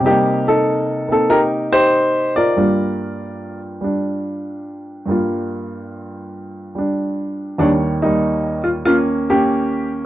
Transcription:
0.00 C3 G3
0.06 A#3 D#4 G4
0.11 D#4
0.48 D#4 A4
1.08 A#3 C4 D#4 A4
1.30 D#4 G4 A#4
1.72 D#4 G4 C5
2.36 F4 A#4 D5
2.56 G2 G3 A#3 F4
3.81 G3 D4
5.06 G2 G3 A#3
5.11 F4
6.75 G3 D4
7.58 D#2 D#3 G3 A#3 D4 C#5
8.02 G3 A#3 D#4
8.64 F4
8.85 A#3 C#4 F4
9.30 A#3 C#4 G4

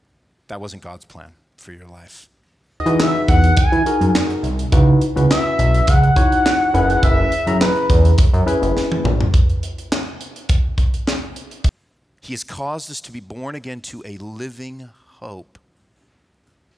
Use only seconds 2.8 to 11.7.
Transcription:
Already playing: D#5
2.86 E3 D#4 F#4 G#4 B4, closed hi-hat
3.00 E5, snare, clap
3.28 E2 F#5, kick, closed hi-hat
3.44 closed hi-hat
3.57 E3 G#5, kick, closed hi-hat
3.72 E3, closed hi-hat
3.86 D#4 F#4 G#4 A#4, closed hi-hat
4.01 F#2, closed hi-hat
4.15 snare, clap
4.30 closed hi-hat
4.43 C2, closed hi-hat
4.59 closed hi-hat
4.72 C#2 D#4 E4 F#4 B4, kick, closed hi-hat
5.01 closed hi-hat
5.16 C#2 C#4 E4 F#4 B4, closed hi-hat
5.31 E5, snare, clap
5.59 B1, closed hi-hat
5.74 closed hi-hat
5.87 C#2 F#5, kick, closed hi-hat
6.03 closed hi-hat
6.16 D#4 E4 F#4 C#5, kick, closed hi-hat
6.32 closed hi-hat
6.46 snare, clap
6.74 F#1 C#4 E4 G#4 B4, closed hi-hat
6.90 closed hi-hat
7.03 F#1 E5, kick, closed hi-hat
7.32 closed hi-hat
7.47 F#2 C#4 E4 G#4 A#5, closed hi-hat
7.61 B4, snare, clap
7.76 closed hi-hat
7.89 E2, kick, closed hi-hat
8.05 closed hi-hat
8.18 F#2, kick, closed hi-hat
8.33 F#2, closed hi-hat
8.46 C#4 E4 G#4 B4, closed hi-hat
8.62 F#1, closed hi-hat
8.77 snare
8.92 high tom
9.04 A#1, mid tom
9.21 floor tom
9.34 kick, closed hi-hat
9.50 closed hi-hat
9.63 closed hi-hat
9.78 closed hi-hat
9.92 snare, clap
10.21 closed hi-hat
10.36 closed hi-hat
10.49 kick, closed hi-hat
10.78 kick, closed hi-hat
10.94 closed hi-hat
11.08 snare, clap
11.36 closed hi-hat
11.51 closed hi-hat
11.64 kick, closed hi-hat

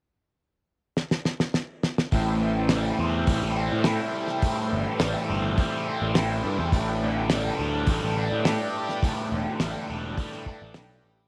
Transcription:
0.97 snare
1.11 snare
1.25 snare
1.40 snare
1.54 snare
1.83 snare
1.98 snare
2.12 A1 A2 A3 E4 C5 G5, kick, open hi-hat
2.41 E3
2.69 G3, snare, open hi-hat
2.99 E2 C4
3.27 A1 G3, kick, open hi-hat
3.43 A1
3.56 C4
3.72 A2
3.84 E4, snare, open hi-hat
4.14 G3
4.27 snare
4.42 A2, kick, open hi-hat
4.72 G1 E3
5.00 A1 G3, snare, open hi-hat
5.30 G1 C4
5.58 G3, kick, open hi-hat
5.88 C4
6.02 A1
6.15 E4, snare, open hi-hat
6.44 G2 G3
6.59 E2
6.72 A1 A2 D4 B4, kick, open hi-hat
7.03 D3
7.30 G3, snare, open hi-hat
7.59 D2 D4
7.87 A1 G3, kick, open hi-hat
8.03 A1
8.18 D4
8.31 A2
8.45 G4, snare, open hi-hat
8.77 G3
8.89 snare
9.03 A2, kick, open hi-hat
9.32 E1 D3
9.60 A1 G3, snare, open hi-hat
9.90 E1 D4
10.18 G3, kick, open hi-hat
10.32 snare
10.46 D4, kick
10.62 A1
10.74 B1 G4, snare, open hi-hat
11.04 A1 G3

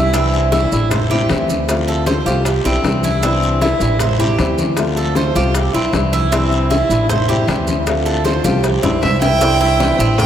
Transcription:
Already playing: C2 E3 G3 D4 E4
0.13 C3 E3 G3 C4 D4 E4, high bongo, high conga, long guiro, maracas
0.33 high conga, maracas
0.51 E3 G3 D4 E4, high bongo, high conga, short guiro, maracas
0.71 A1 E3 G3 D4 E4, high conga, short guiro, maracas
0.90 C5, muted nylon-string guitar stroke, high bongo, high conga, low conga, long guiro, maracas
1.10 G3 C4 E4 G4, high conga, low conga, maracas
1.29 D2 E3 G3 C4 E4, high bongo, low bongo, high conga, short guiro, maracas
1.48 high conga, short guiro, maracas
1.68 D3 A3 C4 F4, high bongo, high conga, long guiro, maracas
1.88 A4, high bongo, high conga, maracas
2.06 D3 A3 C4 F4 C5, high bongo, high conga, short guiro, maracas
2.26 C2 A3 C4 F4 G4, high bongo, high conga, short guiro, maracas
2.45 muted nylon-string guitar stroke, high bongo, high conga, long guiro, maracas
2.65 B1 E3 G3 C4 D4 E4, high bongo, high conga, maracas
2.84 C2 E3 G3 D4 E4, high bongo, low bongo, high conga, short guiro, maracas
3.03 E4, high conga, short guiro, maracas
3.22 C3 E3 G3 C4 D4 E4, high bongo, high conga, long guiro, maracas
3.42 high conga, maracas
3.61 E3 G3 D4 E4, high bongo, high conga, short guiro, maracas
3.80 A1 E3 G3 D4 E4, high conga, short guiro, maracas
3.99 C5, muted nylon-string guitar stroke, high bongo, high conga, low conga, long guiro, maracas
4.19 G3 C4 E4 G4, high conga, low conga, maracas
4.38 D2 E3 G3 C4 E4, high bongo, low bongo, high conga, short guiro, maracas
4.58 high conga, short guiro, maracas
4.76 D3 A3 C4 F4, high bongo, high conga, long guiro, maracas
4.96 A4, high bongo, high conga, maracas
5.15 D3 A3 C4 F4 C5, high bongo, high conga, short guiro, maracas
5.34 C2 A3 C4 F4 G4, high bongo, high conga, short guiro, maracas
5.54 muted nylon-string guitar stroke, high bongo, high conga, long guiro, maracas
5.73 B1 E3 G3 C4 D4 E4, high bongo, high conga, maracas
5.93 C2 E3 G3 D4 E4, high bongo, low bongo, high conga, short guiro, maracas
6.13 E4, high conga, short guiro, maracas
6.31 C3 E3 G3 C4 D4 E4, high bongo, high conga, long guiro, maracas
6.52 high conga, maracas
6.70 E3 G3 D4 E4, high bongo, high conga, short guiro, maracas
6.89 A1 E3 G3 D4 E4, high conga, short guiro, maracas
7.09 C5, muted nylon-string guitar stroke, high bongo, high conga, low conga, long guiro, maracas
7.29 G3 C4 E4 G4, high conga, low conga, maracas
7.47 D2 E3 G3 C4 E4, high bongo, low bongo, high conga, short guiro, maracas
7.67 high conga, short guiro, maracas
7.86 D3 A3 C4 F4, high bongo, high conga, long guiro, maracas
8.05 A4, high bongo, high conga, maracas
8.24 D3 A3 C4 F4 C5, high bongo, high conga, short guiro, maracas
8.44 C2 A3 C4 F4 G4, high bongo, high conga, short guiro, maracas
8.64 muted nylon-string guitar stroke, high bongo, long guiro, maracas
8.83 B1 E3 G3 C4 D4 E4, high bongo, low conga, maracas
9.01 C2 E3 G3 D4 E4 E5, low bongo, low conga, short guiro, maracas
9.22 E4 G5, low bongo, low conga, short guiro, maracas
9.40 C3 E3 G3 C4 D4 E4, cowbell, high conga, long guiro, maracas
9.60 G3 D4 E4, high conga, maracas
9.78 C3 E3 G3 D4 E4, cowbell, high conga, short guiro, maracas
9.98 A1 G3 C4 D4 E4, high conga, short guiro, maracas
10.18 G5, muted nylon-string guitar stroke, cowbell, high conga, low conga, long guiro, maracas

